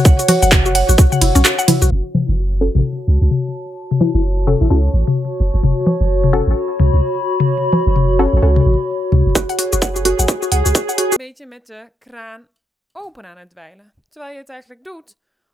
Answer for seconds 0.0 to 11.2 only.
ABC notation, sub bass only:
X:1
M:4/4
L:1/16
Q:"Swing 16ths" 1/4=129
K:F#m
V:1 name="Sub bass" clef=bass
z3 F,,,4 A,,, z2 F,,, B,,, z3 B,,, | F,,, z2 F,,,4 A,,, z2 C,, C,, z4 | z3 F,,,4 A,,, C,, z A,,, z3 F,,, F,,, | F,,, z2 F,,,4 A,,, z2 C,, C,, z4 |
z3 F,,,4 A,,, C,, z A,,, z3 C,, F,,, | F,,, z2 F,,,4 A,,, z2 C,, C,, z4 |]